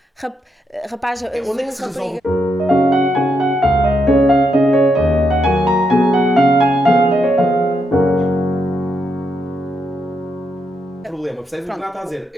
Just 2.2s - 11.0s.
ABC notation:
X:1
M:3/4
L:1/16
Q:1/4=126
K:F#
V:1 name="Grand piano"
A3 d e2 f2 g2 f2 | e2 d2 c2 e2 d2 c2 | d3 f g2 a2 g2 f2 | e2 g2 e2 d c e4 |
[F,,C,A,CFAf]12- | [F,,C,A,CFAf]12 |]
V:2 name="Grand piano"
F,,4 [C,CF]4 [C,CF]4 | C,,4 [C,CG]4 [C,CG]4 | D,,4 [F,A,F]4 [B,,F,B,G]4 | C,4 [E,B,G]4 [E,B,G]4 |
z12 | z12 |]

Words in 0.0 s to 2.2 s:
rap, rapaz, É, onde é que se resolve rapariga.